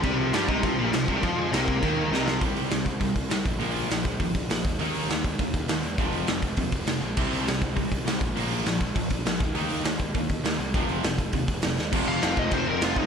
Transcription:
<<
  \new Staff \with { instrumentName = "Lead electric guitar" } { \time 4/4 \key c \minor \tempo 4 = 202 <g g'>8 <f f'>8 <f f'>8 <ees' ees''>8 <f f'>8. <g g'>16 <f f'>8. <g g'>16 | <f f'>8 <aes aes'>8 <bes bes'>2 <ees' ees''>8 <f f'>8 | r1 | r1 |
r1 | r1 | r1 | r1 |
r1 | r1 | r8 f''4 ees''8 c''8 bes'8 f'8 ees'8 | }
  \new Staff \with { instrumentName = "Distorted electric guitar" } { \clef bass \time 4/4 \key c \minor c4 g8 c4 bes,8 c8 c8 | f4 c4 ees4 c4 | <c g c'>4 <c g>8 r8 <c g>8 r8 <c g>8 r8 | <bes, f bes>4 <bes, f>8 r8 <bes, f>8 r8 <bes, f>8 r8 |
<ees bes ees'>4 <ees bes>8 r8 <ees bes>8 r8 <ees bes>8 r8 | <f, c f>4 <f, c>8 r8 <f, c>8 r8 <f, c>8 r8 | <c g c'>4 <c g>8 r8 <c g>8 r8 <c g>8 r8 | <bes, f bes>4 <bes, f>8 r8 <bes, f>8 r8 <bes, f>8 r8 |
<ees bes ees'>4 <ees bes>8 r8 <ees bes>8 r8 <ees bes>8 r8 | <f, c f>4 <f, c>8 r8 <f, c>8 r8 <f, c>8 r8 | <f, c f>4 <f, c f>4 <f, c f>4 <f, c f>4 | }
  \new Staff \with { instrumentName = "Distorted electric guitar" } { \clef bass \time 4/4 \key c \minor c4 g8 c4 bes,8 c8 c8 | f4 c4 ees4 c4 | <c g c'>4 <c g>8 r8 <c g>8 r8 <c g>8 r8 | <bes, f bes>4 <bes, f>8 r8 <bes, f>8 r8 <bes, f>8 r8 |
<ees bes ees'>4 <ees bes>8 r8 <ees bes>8 r8 <ees bes>8 r8 | <f, c f>4 <f, c>8 r8 <f, c>8 r8 <f, c>8 r8 | <c g c'>4 <c g>8 r8 <c g>8 r8 <c g>8 r8 | <bes, f bes>4 <bes, f>8 r8 <bes, f>8 r8 <bes, f>8 r8 |
<ees bes ees'>4 <ees bes>8 r8 <ees bes>8 r8 <ees bes>8 r8 | <f, c f>4 <f, c>8 r8 <f, c>8 r8 <f, c>8 r8 | <f, c f>4 <f, c f>4 <f, c f>4 <f, c f>4 | }
  \new Staff \with { instrumentName = "Overdriven electric guitar" } { \clef bass \time 4/4 \key c \minor c4 g8 c4 bes,8 c8 c8 | f4 c4 ees4 c4 | r1 | r1 |
r1 | r1 | r1 | r1 |
r1 | r1 | <f, c f>2~ <f, c f>8 <f, c f>8 <f, c f>4 | }
  \new Staff \with { instrumentName = "Picked electric bass" } { \clef bass \time 4/4 \key c \minor c,4 g,8 c,4 bes,,8 c,8 c,8 | f,4 c,4 ees,4 c,4 | c,8 c,8 c,4 c,8 c,8 c,8 bes,,8 | bes,,4 bes,,4 aes,,8 bes,,8 bes,,8 ees,8 |
ees,8 ees,8 ees,4 ees,8 ees,8 ees,8 e,8 | f,,4 f,,4 ees,8 f,,8 f,,8 bes,,8 | c,8 c,8 c,4 c,8 c,8 c,8 bes,,8 | bes,,4 bes,,4 aes,,8 bes,,8 bes,,8 ees,8 |
ees,8 ees,8 ees,4 ees,8 ees,8 ees,8 c,8 | f,,4 f,,4 ees,8 f,,8 f,,8 ees,8 | f,,8 f,,8 f,,8 f,,8 f,,8 f,,8 f,,8 f,,8 | }
  \new DrumStaff \with { instrumentName = "Drums" } \drummode { \time 4/4 <cymc bd>4 <cymc sn>8 bd8 <cymc bd>4 <cymc sn>8 bd8 | <cymc bd>4 <cymc sn>8 bd8 <cymc bd>4 sn8 sn8 | <hho bd>8 hho8 <hho sn>8 <hho bd>8 <hho bd>8 <hho bd>8 <hho sn>8 <hho bd>8 | hho8 hho8 <hho sn>8 <hho bd>8 <hho bd>8 <hho bd>8 <hho sn>8 <hho bd>8 |
hho8 hho8 <hho sn>8 <hho bd>8 <hho bd>8 <hho bd>8 <hho sn>8 hho8 | <hho bd>8 hho8 <hho sn>8 <hho bd>8 <hho bd>8 <hho bd>8 <hho sn>8 hho8 | <cymc bd>8 hho8 <hho sn>8 <hho bd>8 <hho bd>8 <hho bd>8 <hho sn>8 <hho bd>8 | hho8 hho8 <hho sn>8 <hho bd>8 <hho bd>8 <hho bd>8 <hho sn>8 <hho bd>8 |
hho8 hho8 <hho sn>8 <hho bd>8 <hho bd>8 <hho bd>8 <hho sn>8 hho8 | <hho bd>8 hho8 <hho sn>8 <hho bd>8 <hho bd>8 <hho bd>8 <hho sn>8 sn8 | <cymc bd>4 <cymc sn>8 bd8 <cymc bd>4 <cymc sn>8 bd8 | }
>>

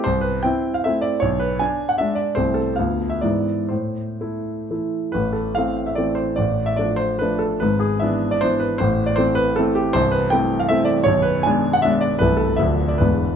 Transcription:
<<
  \new Staff \with { instrumentName = "Grand piano" } { \time 3/4 \key a \minor \tempo 4 = 151 c''8 b'8 g''8. f''16 e''8 d''8 | cis''8 b'8 gis''8. fis''16 e''8 d''8 | c''8 a'8 f''8. e''16 d''4 | c''2~ c''8 r8 |
b'8 a'8 f''8. e''16 d''8 c''8 | d''8. e''16 d''8 c''8 b'8 a'8 | b'8 gis'8 e''8. d''16 c''8 b'8 | c''8. d''16 c''8 b'8 a'8 g'8 |
c''8 b'8 g''8. f''16 e''8 d''8 | cis''8 b'8 gis''8. fis''16 e''8 d''8 | b'8 a'8 e''8. d''16 b'4 | }
  \new Staff \with { instrumentName = "Grand piano" } { \time 3/4 \key a \minor c,4 <c' e'>4 <a c' e'>4 | b,,4 d'4 <gis d'>4 | <c, a c' e'>4 <d, a b f'>4 <gis, e b e'>4 | a,4 <a e'>4 <e a e'>4 |
<a,, a,>4 <e a c'>4 <e a c'>4 | <a,, a,>4 <f a d'>4 <f a d'>4 | <gis,, gis,>4 <e b d'>4 <e b d'>4 | <a,, a,>4 <e a c'>4 <e a c'>4 |
<c,, c,>4 <e a c'>4 <e a c'>4 | <b,,, b,,>4 <gis b d'>4 <gis b d'>4 | <c,, c, e a e'>4 <d,, d, f a d'>4 <e,, e, e gis d'>4 | }
>>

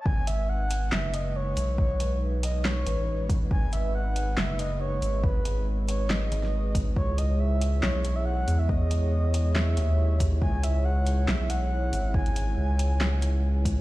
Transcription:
<<
  \new Staff \with { instrumentName = "Soft synth lead" } { \time 4/4 \key gis \minor \tempo 4 = 139 gis''8 e''8 fis''4 e''8 dis''8 cis''4 | cis''4 r8 dis''8 cis''4. r8 | gis''8 e''8 fis''4 e''8 dis''8 cis''4 | b'4 r8 cis''8 dis''4. r8 |
cis''8 dis''8 e''4 cis''8. e''16 fis''8. e''16 | dis''2 e''4. r8 | gis''8 e''8 fis''4 e''8 fis''4. | gis''2. r4 | }
  \new Staff \with { instrumentName = "Analog synth pad" } { \time 4/4 \key gis \minor << { <dis' b'>1~ | <dis' b'>1~ | <dis' b'>1~ | <dis' b'>1 |
<e' cis''>1~ | <e' cis''>1~ | <e' cis''>1~ | <e' cis''>1 | } \\ { gis1~ | gis1~ | gis1~ | gis1~ |
gis1~ | gis1~ | gis1~ | gis1 | } >> }
  \new Staff \with { instrumentName = "Sub bass" } { \clef bass \time 4/4 \key gis \minor gis,,2 fis,,4. b,,8~ | b,,2~ b,,8 a,,4. | gis,,2 fis,,4. gis,,8~ | gis,,2~ gis,,8 gis,,4. |
cis,2 b,,4. e,8~ | e,2~ e,8 dis,4. | cis,2 b,,4. gis,,8~ | gis,,4 cis,2. | }
  \new DrumStaff \with { instrumentName = "Drums" } \drummode { \time 4/4 bd8 hh8 r8 hh8 <hc sn>8 hh8 r8 hho8 | bd8 hh8 r8 hh8 <hc sn>8 hh8 r8 <hho bd>8 | bd8 hh8 r8 hh8 <hc sn>8 hh8 r8 hho8 | bd8 hh8 r8 hh8 <hc sn>8 hh16 sn16 r8 <hho bd>8 |
bd8 hh8 r8 hh8 <hc sn>8 hh8 r8 hho8 | bd8 hh8 r8 hh8 <hc sn>8 hh8 r8 <hho bd>8 | bd8 hh8 r8 hh8 <hc sn>8 hh8 r8 hho8 | bd16 hh16 hh8 r8 hh8 <hc sn>8 hh8 r8 <hho bd>8 | }
>>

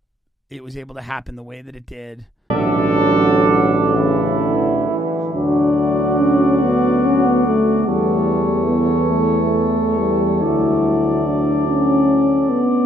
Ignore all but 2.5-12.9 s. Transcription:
<<
  \new Staff \with { instrumentName = "Cornet" } { \time 6/8 \key d \major \tempo 4. = 47 a'4. r4. | d''2. | cis''2. | d''2. | }
  \new Staff \with { instrumentName = "Flugelhorn" } { \time 6/8 \key d \major d'4. e'4 r8 | fis'2. | a'2.~ | a'2~ a'8 r8 | }
  \new Staff \with { instrumentName = "Euphonium" } { \time 6/8 \key d \major fis4. e4 r8 | d'4 cis'8 b8 cis'16 b16 a8 | g4 b8 a4 g8 | e'4 d'8 cis'4 b8 | }
  \new Staff \with { instrumentName = "Trombone" } { \clef bass \time 6/8 \key d \major d4. cis8 d8 e8 | fis2. | e2. | fis2~ fis8 r8 | }
  \new Staff \with { instrumentName = "Tuba" } { \clef bass \time 6/8 \key d \major a,,2~ a,,8 r8 | d,2. | e,2. | d,2~ d,8 r8 | }
>>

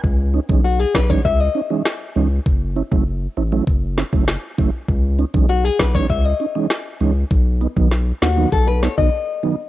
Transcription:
<<
  \new Staff \with { instrumentName = "Nylon-string guitar" } { \time 4/4 \key cis \minor \tempo 4 = 99 r4 fis'16 gis'16 b'16 cis''16 e''16 dis''4. r16 | r1 | r4 fis'16 gis'16 b'16 cis''16 e''16 dis''4. r16 | r4. fis'8 a'16 b'16 cis''16 dis''4~ dis''16 | }
  \new Staff \with { instrumentName = "Tonewheel organ" } { \time 4/4 \key cis \minor r8 <cis' dis'>16 <e gis cis' dis'>16 r8 <cis' dis'>16 <e gis cis' dis'>16 r8 <cis' dis'>16 <e gis cis' dis'>16 r8 <e gis cis' dis'>16 r16 | r8 <cis' e'>16 <fis a cis' e'>16 r8 <cis' e'>16 <fis a cis' e'>16 r8 <cis' e'>16 <fis a cis' e'>16 r8 <fis a cis' e'>16 r16 | r8 <cis' dis'>16 <e gis cis' dis'>16 r8 <cis' dis'>16 <e gis cis' dis'>16 r8 <cis' dis'>16 <e gis cis' dis'>16 r8 <e gis cis' dis'>16 r16 | r8 <b dis'>16 <dis fis b dis'>16 r8 <b dis'>16 <dis fis b dis'>16 r8 <b dis'>16 <dis fis b dis'>16 r8 <dis fis b dis'>16 r16 | }
  \new Staff \with { instrumentName = "Sub bass" } { \clef bass \time 4/4 \key cis \minor cis,8. b,,8. b,,8 cis,8 r4 cis,8 | fis,,8. fis,,8. a,,8 fis,,8. fis,,8 r16 fis,,16 r16 | cis,8. b,,8. b,,8 cis,8 r4 cis,8 | b,,8. b,,8. dis,8 b,,8. b,,16 r4 | }
  \new DrumStaff \with { instrumentName = "Drums" } \drummode { \time 4/4 bd8. bd16 r8 <bd sn>16 bd16 bd4 <ss sn>4 | bd8. bd16 r4 bd8 sn16 bd16 <ss sn>8 bd8 | <hh bd>8 hh16 bd16 hh8 <hh bd sn>16 bd16 <hh bd>8 hh8 <hh ss sn>8 hh8 | <hh bd>8 hh16 bd16 <hh sn>8 <hh sn>8 <hh bd>8 <hh sn>16 bd16 r4 | }
>>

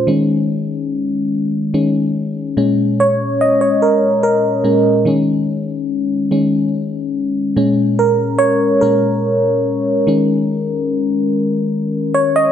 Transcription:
<<
  \new Staff \with { instrumentName = "FM electric piano" } { \time 6/8 \key ees \dorian \tempo 4. = 48 r2. | r8 des''8 ees''16 des''16 bes'8 bes'4 | r2. | r8 bes'8 des''8 bes'4.~ |
bes'4 r4. des''16 ees''16 | }
  \new Staff \with { instrumentName = "FM electric piano" } { \clef bass \time 6/8 \key ees \dorian <ees aes des'>8 r4. <ees aes des'>8 r8 | <bes, aes des'>4. r4 <bes, aes des'>8 | <ees aes des'>8 r4 <ees aes des'>8 r4 | <bes, aes des'>4. <bes, aes des'>8 r4 |
<ees aes des'>4. r4. | }
>>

